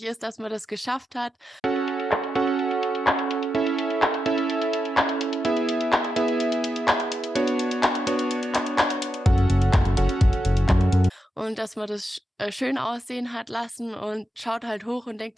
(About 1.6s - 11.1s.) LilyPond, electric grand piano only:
\new Staff \with { instrumentName = "Electric grand piano" } { \time 4/4 \key fis \minor \tempo 4 = 126 <cis' fis' a' fis''>4. <cis' fis' a' fis''>2~ <cis' fis' a' fis''>8 | <cis' e' a' e''>4. <cis' e' a' e''>2~ <cis' e' a' e''>8 | <b e' gis' e''>4. <b e' gis' e''>2~ <b e' gis' e''>8 | <b d' fis' cis''>4. <b d' fis' cis''>2~ <b d' fis' cis''>8 |
<cis' fis' a' fis''>4. <cis' fis' a' fis''>2~ <cis' fis' a' fis''>8 | }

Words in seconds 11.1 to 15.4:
und dass man das äh, schön aussehen hat lassen und schaut halt hoch und denkt